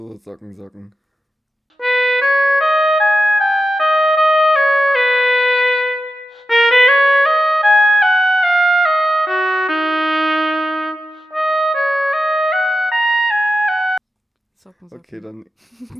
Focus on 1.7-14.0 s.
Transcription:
1.82 B4
2.21 C#5
2.61 D#5
3.00 G#5
3.40 G5
3.80 D#5
4.17 D#5
4.56 C#5
4.95 B4
6.50 A#4
6.71 B4
6.88 C#5
7.26 D#5
7.63 G#5
8.02 F#5
8.43 F5
8.86 D#5
9.27 F#4
9.69 D#4
11.34 D#5
11.74 C#5
12.13 D#5
12.53 F#5
12.92 A#5
13.31 G#5
13.68 F#5

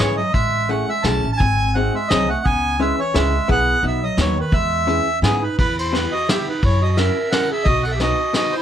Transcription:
Already playing: G#2 E3 C#5
0.00 B3 C#4 E4 G#4
0.17 F#3 D#5
0.32 A1 G#3 E5, kick, closed hi-hat
0.69 A3 C#4 E4 G#4 F#5, closed hi-hat
0.88 G#3 E5
1.03 B1 A3 C#4 E4 G#4 A5, snare, closed hi-hat
1.24 A1
1.32 C#4 A5
1.38 G#1 C4 G#5, kick, closed hi-hat
1.74 C4 D#4 F#4 G#4 F#5, closed hi-hat
1.94 G#3 E5
2.08 C2 F#3 C4 D#4 F#4 G#4 D#5, snare, closed hi-hat
2.29 A3 F#5
2.44 C#2 B3 G#5, kick, closed hi-hat
2.80 G#3 C#4 E4 G#4 B4 E5, closed hi-hat
2.98 E3 C#5
3.14 C#2 G#3 C#4 E4 G#4 B4 E5, snare, closed hi-hat
3.48 B1 B3 E4 G#4 B4 F#5, kick, closed hi-hat
3.83 B1 B3 D#4 F#4 B4, closed hi-hat
3.87 E5
4.03 F#3 D#5
4.17 D#2 F#3 B3 D#4 F#4 B4 C#5, snare, closed hi-hat
4.38 D#3 B4
4.52 E2 G#3 E5, kick, closed hi-hat
4.87 C#4 E4 G#4 B4, closed hi-hat
5.22 G#2 B3 C#4 E4 G#4 B4, snare, closed hi-hat
5.42 D#4 B4
5.58 E2 E4 B4, kick, ride
5.79 E4 C5, ride
5.93 B3 E4 G4 B4, snare, ride
6.12 F#4 D#5
6.29 B3 E4 G4 B4 E5, snare, ride
6.48 D#4 B4
6.62 F#2 E4 C#5, kick, ride
6.82 F#4 D#5
6.97 C#4 E4 F#4 A#4 E5, snare, ride
7.31 C#4 E4 F#4 A#4 F#5, snare, ride
7.51 G#4 E5
7.64 B1 F#4 D#5, kick, ride
7.83 F#5, ride
7.87 A4
7.91 E5
7.96 G4
8.00 B3 D#4 F#4 B4 D#5, snare, ride
8.33 B3 D#4 F#4 B4 D#5, snare, ride
8.52 E4 C5

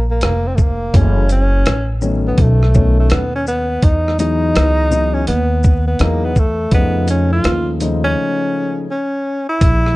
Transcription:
Already playing: A#1
0.11 A#3
0.21 F1 A#3, cross-stick, closed hi-hat
0.47 C4
0.56 A3, kick, shaker
0.61 A#3
0.93 F#1 E3 F#3 G#3 A3 C#4, kick, closed hi-hat
1.29 C#4, closed hi-hat, shaker
1.66 A1, cross-stick, closed hi-hat
2.02 D#3 F#3 A3 B3 C#4, shaker
2.27 B3
2.38 B1 A3, kick, closed hi-hat
2.63 cross-stick
2.74 D#3 F#3 A3 B3 C#4, kick, shaker
3.00 A3
3.10 D#2 B3, cross-stick, closed hi-hat
3.35 C#4
3.47 B3, shaker
3.82 E2 D#4, kick, closed hi-hat
4.08 cross-stick
4.19 E3 F#3 G#3 B3 D#4, closed hi-hat, shaker
4.55 C#2, cross-stick, closed hi-hat
4.90 E3 F#3 G#3 B3 D#4, shaker
5.14 C#4
5.27 D#2 B3, closed hi-hat
5.64 kick, shaker
5.87 B3
5.99 E2 E3 F#3 G#3 A#3 B3 D#4, cross-stick, closed hi-hat
6.25 B3
6.36 A3, kick, shaker
6.71 F2 C#3 F3 G#3 A3 B3 D#4, kick, closed hi-hat
7.08 C#4, closed hi-hat, shaker
7.32 F4
7.44 D#2, cross-stick, closed hi-hat
7.80 C#3 F3 G#3 A3 D#4, closed hi-hat, shaker
8.04 C#4
8.91 C#4
9.49 E4
9.61 A#1, kick, closed hi-hat
9.86 cross-stick

